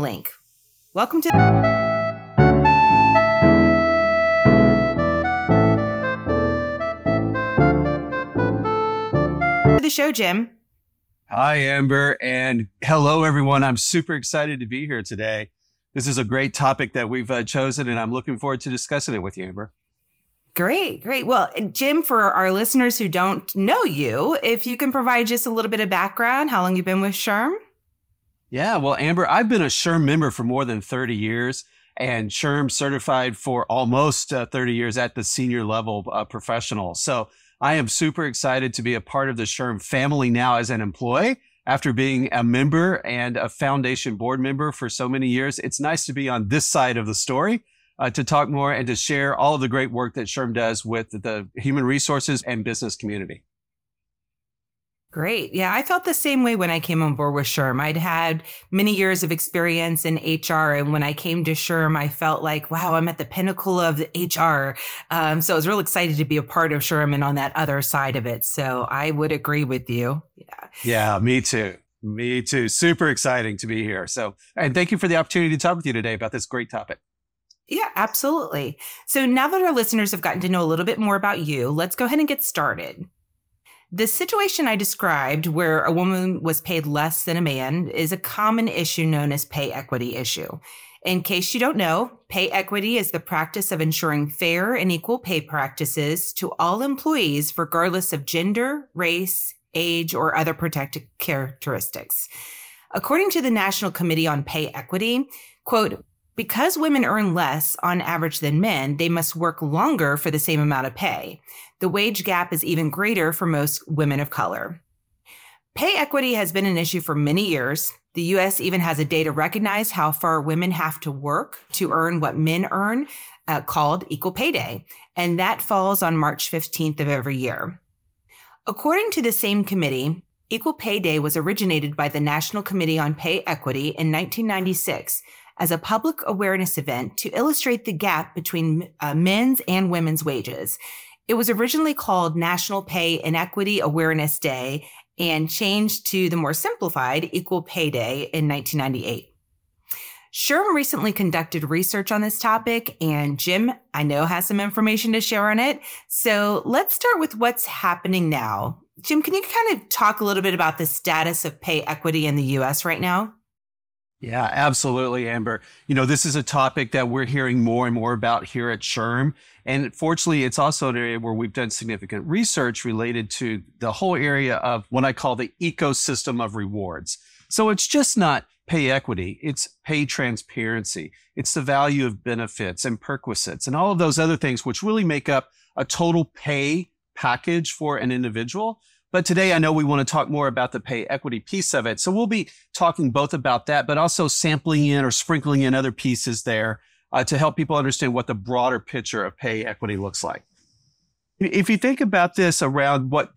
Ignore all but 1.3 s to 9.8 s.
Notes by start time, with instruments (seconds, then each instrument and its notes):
1.33 grand piano A1 A2 E3 A3 C#4 G4
1.38 bandoneon F#5
1.63 bandoneon E5
2.38 grand piano D2 D3 A3 C#4 F#4, bandoneon F#5
2.65 bandoneon A5
2.90 grand piano A1 A2
3.15 bandoneon E5
3.42 grand piano E2 D3 E3 G#3 B3 E4
4.45 grand piano B1 B2 D3 G#3 B3 E4
4.96 grand piano E2 E3, bandoneon D5
5.24 bandoneon F#5
5.48 grand piano A1 A2 E3 A3 C4 A4, bandoneon E5
5.77 bandoneon D5
6.03 bandoneon C5
6.26 grand piano E1 E2 E3 A3 C4 A4, bandoneon D5
6.80 bandoneon E5
7.05 grand piano A1 A2 E3 A3 C4 A4, bandoneon E5
7.34 bandoneon C5
7.57 grand piano D2 D3 F3 C4 D4 A4, bandoneon F5
7.85 bandoneon D5
8.12 bandoneon C5
8.35 grand piano A1 A2 F3 C4 D4 A4, bandoneon B4
8.64 bandoneon A4
9.13 grand piano D2 D3 F3 C4 D4 A4, bandoneon D5
9.41 bandoneon F5
9.64 grand piano D2 D3 F#3 A3 D4 A4, bandoneon E5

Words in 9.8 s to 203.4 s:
the show, Jim. Hi, Amber, and hello, everyone. I'm super excited to be here today. This is a great topic that we've uh, chosen, and I'm looking forward to discussing it with you, Amber. Great, great. Well, Jim, for our listeners who don't know you, if you can provide just a little bit of background, how long you've been with SHRM? Yeah, well, Amber, I've been a SHRM member for more than 30 years and SHRM certified for almost uh, 30 years at the senior level uh, professional. So I am super excited to be a part of the SHRM family now as an employee. After being a member and a foundation board member for so many years, it's nice to be on this side of the story uh, to talk more and to share all of the great work that SHRM does with the human resources and business community. Great. Yeah, I felt the same way when I came on board with SHRM. I'd had many years of experience in HR. And when I came to SHRM, I felt like, wow, I'm at the pinnacle of the HR. Um, so I was real excited to be a part of SHRM and on that other side of it. So I would agree with you. Yeah. Yeah, me too. Me too. Super exciting to be here. So, and thank you for the opportunity to talk with you today about this great topic. Yeah, absolutely. So now that our listeners have gotten to know a little bit more about you, let's go ahead and get started. The situation I described where a woman was paid less than a man is a common issue known as pay equity issue. In case you don't know, pay equity is the practice of ensuring fair and equal pay practices to all employees, regardless of gender, race, age, or other protected characteristics. According to the National Committee on Pay Equity, quote, because women earn less on average than men, they must work longer for the same amount of pay. The wage gap is even greater for most women of color. Pay equity has been an issue for many years. The U.S. even has a day to recognize how far women have to work to earn what men earn, uh, called Equal Pay Day. And that falls on March 15th of every year. According to the same committee, Equal Pay Day was originated by the National Committee on Pay Equity in 1996 as a public awareness event to illustrate the gap between uh, men's and women's wages. It was originally called National Pay Inequity Awareness Day and changed to the more simplified Equal Pay Day in 1998. SHRM recently conducted research on this topic and Jim, I know has some information to share on it. So let's start with what's happening now. Jim, can you kind of talk a little bit about the status of pay equity in the U.S. right now? Yeah, absolutely, Amber. You know, this is a topic that we're hearing more and more about here at SHRM. And fortunately, it's also an area where we've done significant research related to the whole area of what I call the ecosystem of rewards. So it's just not pay equity. It's pay transparency. It's the value of benefits and perquisites and all of those other things, which really make up a total pay package for an individual. But today I know we want to talk more about the pay equity piece of it. So we'll be talking both about that, but also sampling in or sprinkling in other pieces there uh, to help people understand what the broader picture of pay equity looks like. If you think about this around what